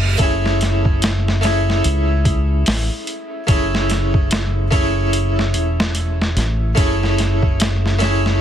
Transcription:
Already playing: F#1 A3 C#4 E4 G#4, reverse cymbal
0.18 F#1 A3 C#4 E4, kick, closed hi-hat
0.23 G#4
0.46 snare
0.61 snare, closed hi-hat
0.85 kick
1.02 snare, closed hi-hat
1.28 snare
1.41 A3 C#4 E4, snare, closed hi-hat
1.46 G#4
1.70 snare
1.84 C#2, closed hi-hat
2.25 kick, closed hi-hat
2.66 A1, snare, open hi-hat
3.07 closed hi-hat
3.47 F#1 A3 C#4 E4, kick, closed hi-hat
3.52 G#4
3.75 snare
3.90 snare, closed hi-hat
4.14 kick
4.31 snare, closed hi-hat
4.71 A3 C#4 E4, kick, closed hi-hat
4.75 G#4
5.13 closed hi-hat
5.39 snare
5.54 E1, closed hi-hat
5.80 snare
5.95 closed hi-hat
6.22 snare
6.36 A1, snare, closed hi-hat
6.75 F#1 A3 C#4 E4, kick, closed hi-hat
6.80 G#4
7.03 snare
7.18 snare, closed hi-hat
7.43 kick
7.60 snare, closed hi-hat
7.86 snare
7.99 A3 C#4 E4, snare, closed hi-hat
8.04 G#4
8.26 snare

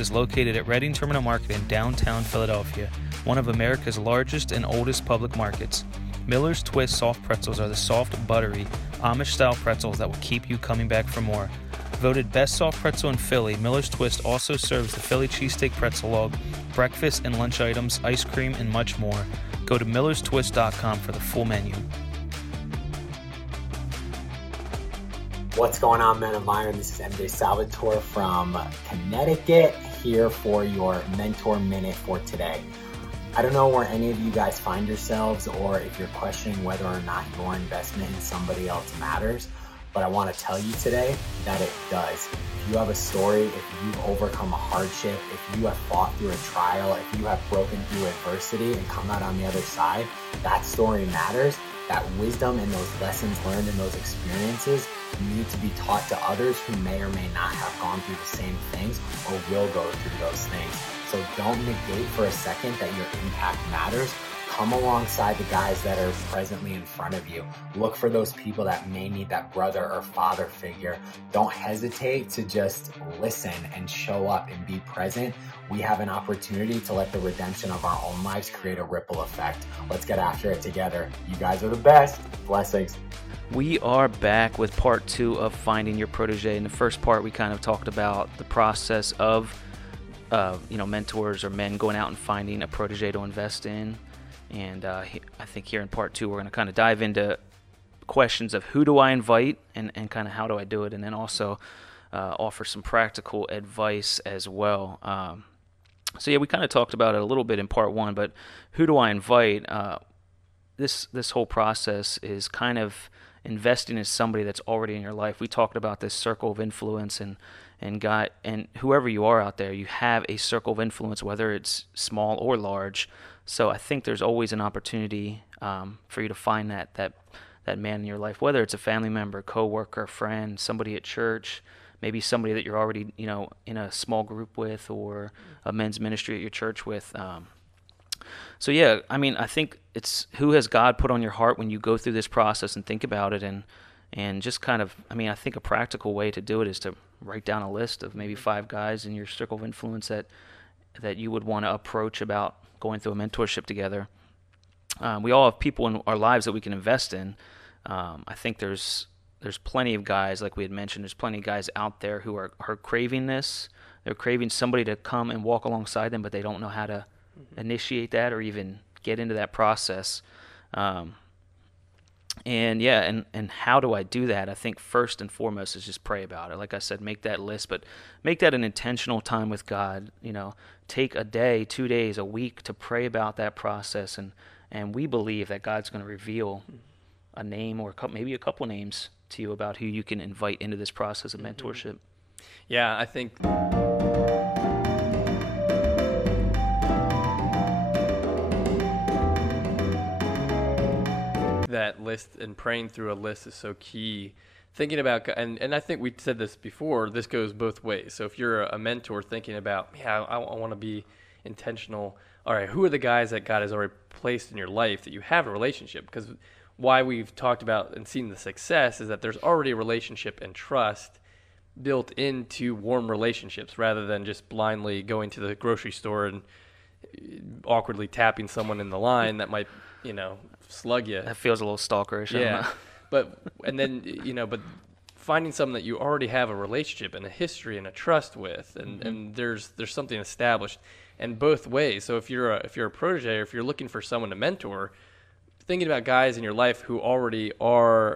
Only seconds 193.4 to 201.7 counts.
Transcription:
193.43 F2 C4 D#4 F4 D#5 F5 G#5, high conga, high timbale
193.72 A#1 A#3 D4 F4 A#4 D5 F5, high conga, high timbale
194.00 A#1 A#3 D4 F4 A#4 D5 F5, high conga, high timbale
194.13 A#1 A#3 D4 F4 A#4 D5 F5, high conga, high timbale
194.28 G5, high conga, high timbale
194.42 high conga
194.56 G3 A#3 D4 F4, high conga, high timbale, low timbale
194.63 G3 A#3 D4 F4
194.70 A#1, high conga
194.84 D#5, high conga, low conga, high timbale
194.98 high conga, low conga, high timbale
195.11 A1, high conga, low timbale
195.26 G3 A#3 D4 F4, high conga, high timbale
195.41 E5, high conga, high timbale
195.55 D5, high conga
195.69 G3 B3 C4 E4, high conga, high timbale, low timbale
195.83 D2 G3 B3 C4 E4, high conga, high timbale
195.97 F#3 A3 C4 E4 C5, high conga, high timbale
196.11 A1 B4, high conga
196.25 G1 F#3 A3 C4 E4, high conga, high timbale, low timbale
196.40 high conga
196.54 G5, high conga, high timbale
196.68 high conga
196.82 A3 B3 D4 E4, high conga, high timbale, low timbale
196.89 A3 B3 D4 E4
196.96 B1, high conga
197.10 B5, high conga, low conga, high timbale
197.24 A5, high conga, low conga, high timbale
197.38 B1 G5, high conga, low timbale
197.53 A3 B3 D4 E4 F5, high conga, high timbale
197.67 high conga, high timbale
197.80 D5, high conga
197.94 A3 B3 D4 F4, high conga, high timbale, low timbale
198.08 E2 A3 B3 D4 G4, high conga, high timbale
198.23 G#3 B3 D4 F#4 E5, high conga, high timbale
198.38 high conga, low timbale
198.51 A1 G#3 B3 D4 F#4, high conga, low timbale
198.65 high conga, low timbale
198.79 G5, high conga, high timbale
198.94 high conga
199.07 B3 C4 E4 G4, high conga, high timbale, low timbale
199.14 B3 C4 E4 G4
199.22 E2, high conga
199.36 E5, high conga, low conga, high timbale
199.50 high conga, low conga, high timbale
199.64 F#2, high conga, low timbale
199.78 B3 C4 E4 G4, high conga, high timbale
199.92 F#5, high conga, high timbale
200.07 E5, high conga
200.20 A#3 C#4 E4 G#4, high conga, high timbale, low timbale
200.35 C#2 A#3 C#4 E4 G#4, high conga, high timbale
200.49 A#3 C#4 E4 G#4 D#5, high conga, high timbale
200.63 C#5, high conga
200.77 B1 A#3 C#4 E4 G#4, high conga, high timbale, low timbale
200.92 high conga
201.06 F#5, high conga, high timbale
201.21 high conga
201.34 B3 D4 F#4 A4, high conga, high timbale, low timbale
201.41 B3 D4 F#4 A4
201.48 F#2, high conga
201.62 high conga, low conga

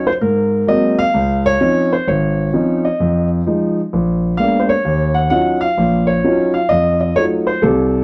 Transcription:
0.07 C5
0.21 G#2 A#4
0.67 F#3 G#3 A#3 C4 D#5
0.99 F5
1.14 C#2
1.46 C#5
1.60 F3 C4 C#4 D#4
1.93 C5
2.08 G#1 C#5
2.53 F3 C4 C#4 D#4
2.85 D#5
3.00 F2
3.47 F3 G#3 D#4
3.93 A#1
4.37 G#3 A#3 B3 D4 F5
4.60 C5
4.69 C#5
4.85 D#2
5.14 F#5
5.30 F#3 C#4 D#4 F4 F#5
5.61 F5
5.77 A#1 A#2
6.07 C#5
6.24 F#3 C#4 D#4 F4
6.54 F5
6.69 F2 D#5
7.01 D#5
7.16 F#3 A3 D#4 F4 C#5
7.47 C5
7.62 C2 C3 A4

